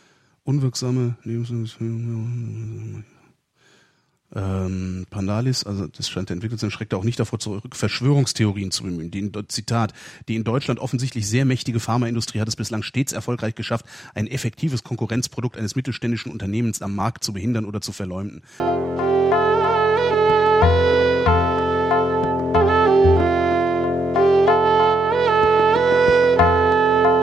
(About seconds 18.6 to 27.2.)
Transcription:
Already playing: F2 C3
18.68 tabla tin
18.99 G4, tabla na
19.31 A4, tabla na
19.64 tabla na
19.96 B4, tabla te
20.13 A4, tabla te
20.30 tabla ke
20.46 tabla te
20.62 B4, tabla na, tabla ge
20.93 tabla te
21.24 F2 C3 A4, tabla na, tabla ge
21.58 tabla te
21.91 tabla na
22.23 tabla ke
22.39 tabla te
22.54 A4, tabla na, tabla ge
22.61 G4
22.68 A4
22.86 G4, tabla te
23.04 tabla ge
23.19 F4, tabla te
23.52 tabla te
23.84 tabla tin
24.16 G4, tabla na
24.47 A4, tabla na
24.80 tabla na
25.12 B4, tabla te
25.28 A4, tabla te
25.43 tabla ke
25.59 tabla te
25.75 B4, tabla te
25.92 tabla te
26.08 tabla ke
26.24 tabla te
26.39 A4, tabla na, tabla ge
26.72 tabla te
27.05 tabla na

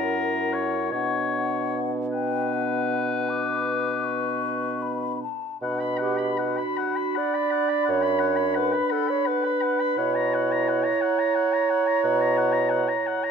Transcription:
Already playing: F#2 C#4 E4 A#4 F#5
0.53 C#5
0.91 B2 B3 D4 C#5 F#5
2.11 B4 G5
2.53 F#5
3.29 D6
4.04 C#6
4.82 B5
5.23 A5
5.62 B2 D4 F#5 B5
5.80 B5
5.98 G4 F#5
6.18 B5
6.38 F#4 F#5
6.57 B5
6.77 F#5
6.96 B5
7.15 D5 F#5
7.34 B5
7.51 F#5
7.69 B5
7.85 F#2 F#5
7.90 C#5
8.02 B5
8.19 F#5
8.36 B5
8.55 B4 F#5
8.73 B5
8.90 A4 F#5
9.08 C#5 B5
9.26 B4 F#5
9.44 B5
9.62 F#5
9.80 B5
9.97 B2 E4 C#5 F#5
10.15 A#5
10.34 F#5
10.52 A#5
10.68 F#5
10.83 A#5
11.01 F#5 A#5
11.19 A#5
11.35 F#5
11.53 A#5
11.70 F#5
11.87 A#5
12.03 B2 F#5
12.21 A#5
12.37 F#5
12.53 A#5
12.70 F#5
12.88 A#5
13.07 F#5
13.24 A#5

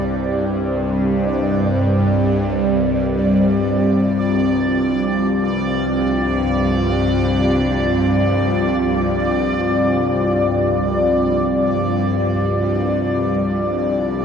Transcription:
Already playing: C2 G2 G3 C4 G4 C5 D5
1.51 F4
4.35 D5

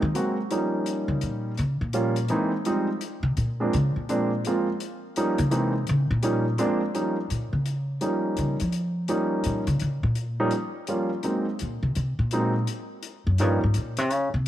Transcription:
0.02 D#3
0.15 F#3 G#3 A#3 C4 F#4, closed hi-hat
0.51 F3 G3 A#3 C#4 D#4, closed hi-hat
0.86 closed hi-hat
1.08 C#3
1.21 A#2, closed hi-hat
1.57 C#3, closed hi-hat
1.81 A#2
1.93 F3 G3 A#3 C#4 F4, closed hi-hat
2.16 closed hi-hat
2.28 E3 G#3 A#3 C4 D#4, closed hi-hat
2.65 F3 G3 G#3 C4 D#4, closed hi-hat
3.01 closed hi-hat
3.23 C3
3.37 A#2, closed hi-hat
3.60 F3 G#3 A#3 C4 D4
3.73 C#3, closed hi-hat
3.96 A#2
4.09 F3 G#3 A#3 C4 D4, closed hi-hat
4.45 F3 G#3 A#3 C4 F4, closed hi-hat
4.80 closed hi-hat
5.16 F3 G3 A#3 C#4 D#4, closed hi-hat
5.38 C#3, closed hi-hat
5.51 C3 E3 G#3 A#3 C4 D#4, closed hi-hat
5.87 C#3, closed hi-hat
6.11 A#2
6.23 F3 G3 A#3 C#4 D#4, closed hi-hat
6.58 F3 G#3 A#3 C4 D4, closed hi-hat
6.95 F3 G3 A#3 C#4 D#4, closed hi-hat
7.30 A#2, closed hi-hat
7.53 C#3
7.66 closed hi-hat
8.01 F3 G3 A#3 C#4 D#4, closed hi-hat
8.37 C#3, closed hi-hat
8.60 F3, closed hi-hat
8.72 closed hi-hat
9.08 F3 G3 A#3 C#4 D#4, closed hi-hat
9.44 A#2, closed hi-hat
9.67 C#3, closed hi-hat
9.80 C#3, closed hi-hat
10.03 A#2
10.15 closed hi-hat
10.40 F3 G3 A#3 C#4 D#4
10.51 closed hi-hat
10.87 F3 G3 A#3 C#4 F4, closed hi-hat
11.23 F#3 G#3 A#3 C4 D#4, closed hi-hat
11.59 A#2, closed hi-hat
11.83 C3
11.95 C3, closed hi-hat
12.19 A#2
12.31 F#3 G#3 A#3 C4 D#4, closed hi-hat
12.67 closed hi-hat
13.03 closed hi-hat
13.27 F#2
13.38 G2 F3 G3 A#3 C#4 D#4, closed hi-hat
13.64 G#2
13.74 A#2, closed hi-hat
13.97 C3, closed hi-hat
14.11 C#3, closed hi-hat
14.34 C3

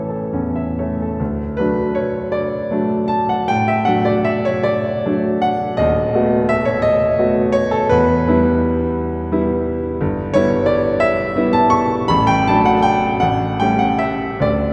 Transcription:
Already playing: A1 E3 A3 C#4 A4 C#5 E5 A5
0.09 A4
0.33 E2 C#4
0.56 E5
0.79 A3 C#5
1.02 A4
1.20 D2
1.57 F#3 A3 D4 B4
1.95 C#5
2.32 D5
2.71 F#3 A3 D4
3.08 A5
3.29 F#5
3.48 A2 G5
3.68 E5
3.85 F#3 A3 D4 F#5
4.05 D5
4.25 E5
4.45 C#5
4.63 D5
5.06 F#3 A3 D4
5.42 F#5
5.77 D#1 D#2 D#5
6.15 A3 B3 F#4
6.49 E5
6.65 C#5
6.82 D#5
7.19 A3 B3 F#4
7.52 C#5
7.71 A4
7.89 E2 B4
8.27 G3 B3 E4
9.31 G3 B3 E4
10.01 G1
10.34 G3 B3 E4 C#5
10.66 D5
11.00 E5
11.36 G3 B3 E4
11.53 A5
11.70 C#6
12.08 A1 B5
12.27 G5
12.47 F#3 A3 D4 A5
12.65 F#5
12.82 G5
13.20 A1 F#5
13.60 G3 A3 C#4 G5
13.79 F#5
13.99 E5
14.40 D2 D5

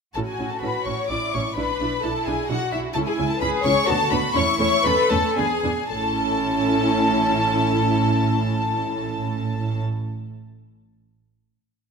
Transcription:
0.14 A1 C#4 E4 F#4 A4 A5
0.27 G#4 G#5
0.39 A1 C#4 E4
0.50 A4 A5
0.61 A1 C#4 E4 B4 B5
0.85 A1 C#4 E4 C#5 C#6
1.09 A1 C#4 E4 D5 D6
1.33 A1 C#4 E4 C#5 C#6
1.56 B1 D4 E4 B4 B5
1.80 B1 D4 E4
2.02 B1 D4 E4 A4 A5
2.25 B1 D4 E4 G#4 G#5
2.49 B1 D4 E4 F#4 F#5
2.71 B1 D4 E4 E5
2.94 C#2 C#4 E4 A4 A5
3.06 G#4 G#5
3.18 C#2 C#4 E4
3.29 A4 A5
3.40 C#2 C#4 E4 G#4 B4 B5
3.64 C#2 C#4 E4 C#5 C#6
3.88 D2 B3 D4 F#4 A4 A5
4.11 D2 B3 D4 B4 B5
4.35 E2 A3 C#4 E4 C#5 C#6
4.59 E2 A3 C#4 C#5 C#6
4.84 E2 A3 C#4 A4 B4 B5
5.10 E2 A3 C#4 A4 A5
5.36 E2 B3 D4 G#4 G#5
5.63 E2 B3 D4
5.90 A1 A2 C#4 E4 A4 A5

